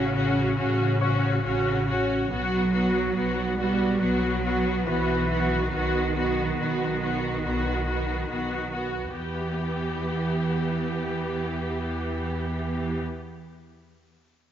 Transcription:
Already playing: A1 C#3 C#4 F#4
0.15 C#4 F#4
0.58 A1 C#4 F#4
1.01 C#4 F#4 C#5
1.45 A1 C#4 F#4
1.88 C#4 F#4
2.29 B1 F#3 B3 F#4
2.73 B3 F#4
3.15 B1 B3 F#4
3.58 G3 B3 F#4
4.01 B1 F#3 B3 F#4
4.44 B3 F#4
4.86 B1 E3 B3 F#4 B4
5.31 B3 F#4
5.72 B1 D#3 B3 F#4
6.16 B3 F#4
6.58 B1 B3 F#4
7.01 B3 F#4
7.43 B1 B3 F#4
7.87 B3 F#4
8.29 B1 B3 F#4
8.73 B3 F#4
9.14 E2 E3 B3 G4

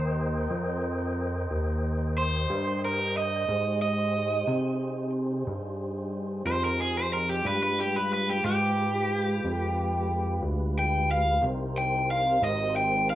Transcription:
Already playing: D#2 A#4 C5 D#5 G5
0.51 F2
1.51 D#2
2.18 C5
2.50 G2
2.85 A#4
3.17 D#5
3.48 G#2 D#4 G4 G#4 C5
3.82 D#5
4.47 C3
5.47 G2
6.45 F2 C5
6.65 A#4
6.80 G#4
6.97 C5
7.13 A#4
7.29 G4
7.42 G2 G#3 F4 G4 B4
7.46 B4
7.63 B4
7.80 G4
7.96 B4
8.13 B4
8.30 G4
8.44 G#2 G4
9.44 F2
10.42 D2
10.79 G5
11.11 F5
11.41 C2 D#4 G4 A#4 C5
11.78 G5
12.11 F5
12.42 G#1 D#5
12.76 G5
13.10 F5

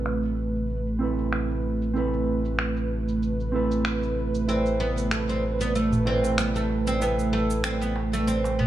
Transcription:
Already playing: A1 C3 A3 C4 E4 A4 B4
0.06 finger snap, shaker
0.24 shaker
0.56 shaker
0.70 shaker
0.87 shaker
0.99 C4 E4 A4 B4
1.19 shaker
1.33 finger snap, shaker
1.50 shaker
1.82 shaker
1.94 C4 E4 A4, shaker
1.98 B4
2.13 shaker
2.45 shaker
2.59 finger snap, shaker
2.77 shaker
3.08 shaker
3.23 shaker
3.40 shaker
3.52 C4 E4 A4 B4
3.71 shaker
3.85 finger snap, shaker
4.03 shaker
4.35 shaker
4.48 C4 E4 A4 B4, shaker
4.66 shaker
4.80 B3, darbuka ka
4.98 shaker
5.11 A3, finger snap, shaker
5.29 C4, shaker
5.43 darbuka ka
5.61 B3, shaker
5.75 A3, shaker
5.92 darbuka dum, shaker
6.05 C4 E4 A4 B4, darbuka ka, darbuka tek
6.24 darbuka tek, shaker
6.38 B3, finger snap, shaker
6.56 A3, shaker
6.69 darbuka tek
6.87 C4, shaker
7.00 B3 E4 A4 B4, shaker
7.19 shaker
7.32 A3, darbuka ka
7.50 shaker
7.64 C4, finger snap, shaker
7.82 B3, shaker
7.96 darbuka tek
8.13 A3, shaker
8.27 C4, shaker
8.44 darbuka tek, shaker
8.59 B3, darbuka dum

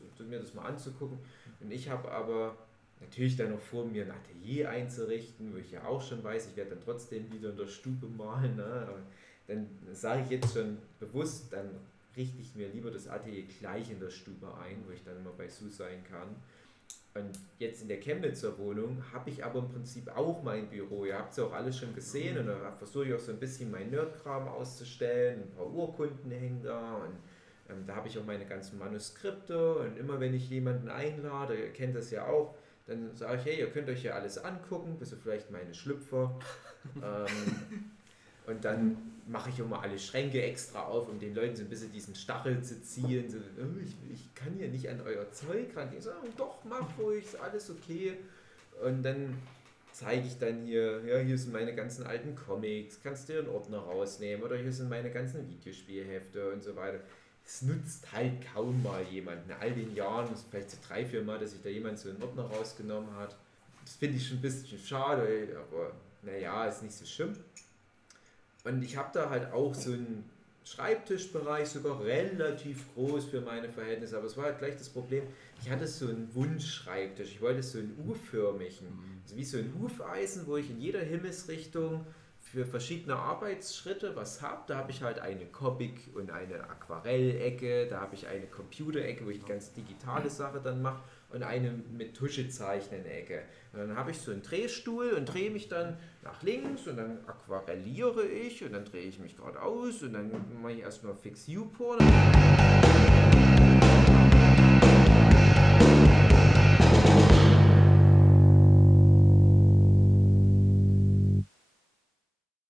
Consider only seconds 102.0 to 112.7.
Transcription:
102.09 G1, kick, snare, crash
102.34 G1, kick, crash
102.58 G1, crash
102.83 E1, snare, crash
103.08 G1, kick, crash
103.32 C2, kick, crash
103.57 kick, crash
103.82 C2, snare, crash
104.07 C2, kick, crash
104.32 C2, kick, crash
104.57 C2, crash
104.82 C2, snare, crash
105.07 A1, kick, crash
105.31 G1, kick, crash
105.56 G1, crash
105.80 D2, snare, crash
105.93 snare
106.05 G1, kick, crash
106.30 G1, kick, crash
106.55 G1, crash
106.80 E1, snare
106.93 snare
107.04 G1, snare
107.18 snare
107.30 G1, kick, snare, china

